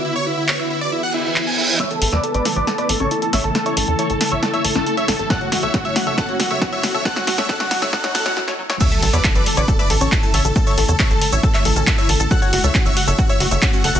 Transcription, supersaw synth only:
X:1
M:4/4
L:1/16
Q:1/4=137
K:A
V:1 name="Supersaw synth"
E c E E c E E d E f E E E g E E | c A A [Bd] A [Bd] A [Bd] A [Bd] A [Ac] A A [ce] A | A [Ac] A A [Ac] A A [ce] A [ce] A A A [ce] A A | [Af] F F [ce] F [ce] F [ce] [Af] F F [ce] F [ce] F [ce] |
[Af] F F [ce] [Af] F F [ce] [Af] F [Af] F z4 | [ce] A A [Bd] A [Bd] A [Bd] A [Bd] A [Ac] A A [ce] A | A [Ac] A A [Ac] A A [ce] A [ce] A A A [ce] A A | [Af] F F [ce] F [ce] F [ce] F [ce] F [ce] F F [Af] F |]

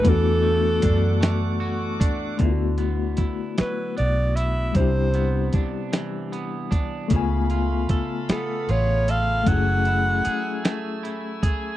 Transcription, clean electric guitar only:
X:1
M:6/8
L:1/8
Q:3/8=51
K:Dlyd
V:1 name="Clean electric guitar"
E, A, D A, F D | D, B, E F, B, E | =C, B, D E, B, D | C, ^E A B, E A |
F, E G A, E G |]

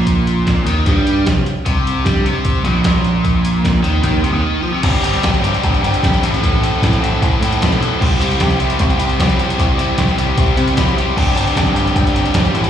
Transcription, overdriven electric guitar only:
X:1
M:4/4
L:1/16
Q:1/4=152
K:C
V:1 name="Overdriven electric guitar"
_B,,6 _E,2 G,4 C,2 z2 | C,4 G,2 C,4 _B,,6- | _B,,6 _E,2 E,2 C, E,3 F, C, | [G,,D,G,CDG]2 [G,,D,G,CDG]2 [G,,D,G,CDG]2 [G,,D,G,CDG]2 [G,,D,G,CDG]2 [G,,D,G,CDG]2 [G,,D,G,CDG]2 [A,,E,CEA]2 |
[A,,E,CEA]2 [A,,E,CEA]2 [A,,E,CEA]2 [A,,E,CEA]2 [A,,E,CEA]2 [A,,E,CEA]2 [A,,E,CEA]2 [A,,E,CEA]2 | [C,G,CEG]2 [C,G,CEG]2 [C,G,CEG]2 [C,G,CEG]2 [C,G,CEG]2 [C,G,CEG]2 [C,G,CEG]2 [C,G,CEG]2 | [C,G,CEG]2 [C,G,CEG]2 [C,G,CEG]2 [C,G,CEG]2 [C,G,CEG]2 [C,G,CEG]2 [C,G,CEG]2 [C,G,CEG]2 | [G,,D,G,CDG]2 [G,,D,G,CDG]2 [G,,D,G,CDG]2 [G,,D,G,CDG]2 [G,,D,G,CDG]2 [G,,D,G,CDG]2 [G,,D,G,CDG]2 [A,,E,CEA]2 |]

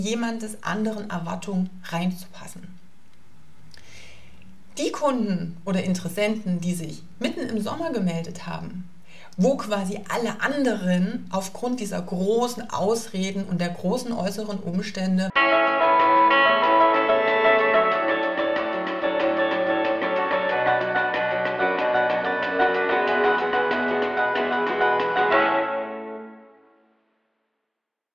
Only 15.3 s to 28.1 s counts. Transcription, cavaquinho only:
X:1
M:4/4
L:1/16
Q:1/4=93
K:A
V:1 name="Cavaquinho"
[EAce] [Ace] z [Ace] [EAce]3 [Ace] [EAce] [Ace] z [Ace]2 [Ace] [EAce] [Ace] | [FAcd] [Acd] z [Acd] [FAcd]3 [Acd] [FAcd] [Acd] z [Acd]2 [Acd] [FAcd] [Acd] | [DBdf] [Bdf] z [Bdf] [DBdf]3 [Bdf] [DBdf] [Bdf] z [Bdf]2 [Bdf] [DBdf] [Bdf] | [EGBf] [GBf] z [GBf] [EGBf]3 [GBf] [EGBf] [GBf] z [GBf]2 [GBf] [EAce]2 |
z16 |]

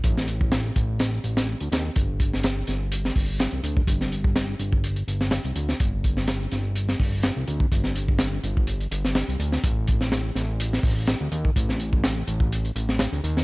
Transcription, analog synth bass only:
X:1
M:4/4
L:1/16
Q:"Swing 16ths" 1/4=125
K:Cdor
V:1 name="Analog synth bass" clef=bass
A,,,6 A,,,4 A,,,3 D,, E,,2 | G,,,6 G,,,4 G,,,3 C,, D,,2 | G,,,6 G,,,4 G,,,3 C,, D,,2 | G,,,6 G,,,4 G,,,3 C,, D,,2 |
G,,,6 G,,,4 G,,,3 C,, D,,2 | A,,,6 A,,,4 A,,,3 D,, E,,2 | A,,,6 A,,,4 A,,,3 D,, E,,2 |]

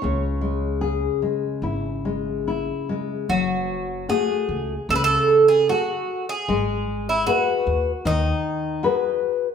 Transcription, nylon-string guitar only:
X:1
M:4/4
L:1/8
Q:1/4=76
K:C#m
V:1 name="Nylon-string guitar"
C, G, G G, E G, E G, | [K:F#dor] F,2 [A,FG]2 C,2 [FGA]2 | G,2 [FGB]2 D,2 [FGB]2 |]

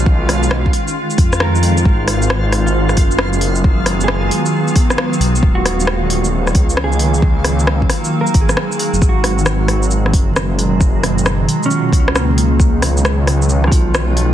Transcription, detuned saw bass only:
X:1
M:4/4
L:1/16
Q:"Swing 16ths" 1/4=134
K:G#dor
V:1 name="Detuned saw bass" clef=bass
B,,,6 z4 E,,6 | G,,,8- G,,,2 F,,,6- | F,,,6 z8 B,,,2 | D,,,8- D,,,2 C,,6- |
C,,6 z4 G,,,2 z3 F,,, | G,,,8- G,,,2 F,,,6- | F,,,6 z4 C,,6 | C,,8- C,,2 B,,,6 |]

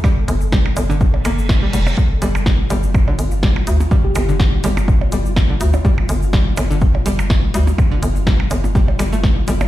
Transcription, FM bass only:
X:1
M:4/4
L:1/8
Q:"Swing 16ths" 1/4=124
K:Cmix
V:1 name="FM bass" clef=bass
z G,,, z G,,, z G,,, z F,,, | z G,,, z G,,, z G,,, z D,, | z G,,, z G,,, z G,,, z D,, | z G,,, z G,,, z G,,, z D,, |
z G,,, z G,,, z G,,, z G,,, |]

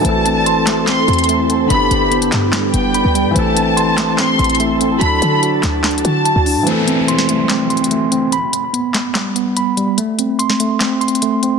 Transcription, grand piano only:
X:1
M:4/4
L:1/8
Q:1/4=145
K:Ador
V:1 name="Grand piano"
[E,CA]8 | [D,B,G]8 | [E,CA]8 | [F,DA]8 |
[E,CA]8 | z8 | z8 |]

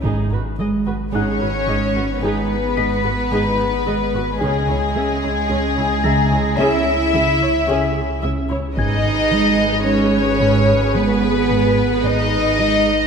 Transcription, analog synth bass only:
X:1
M:4/4
L:1/8
Q:1/4=55
K:G#m
V:1 name="Analog synth bass" clef=bass
G,, G, G, G,, G, G,, G,, G, | C, C C C, C C, C, C | G,, G, G, G,, G, G,, G,, G, |]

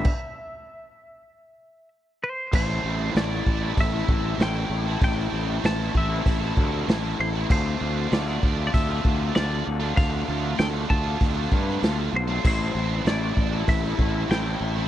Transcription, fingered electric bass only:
X:1
M:4/4
L:1/8
Q:1/4=97
K:Aphr
V:1 name="Fingered electric bass" clef=bass
z8 | A,,, A,,, A,,, A,,, A,,, A,,, A,,, A,,, | A,,, A,,, A,,, A,,, A,,, D,, A,,, A,,, | D,, D,, D,, D,, D,, D,, D,, D,, |
D,, D,, D,, D,, D,, G,, D,, =B,,, | A,,, A,,, A,,, A,,, A,,, A,,, A,,, A,,, |]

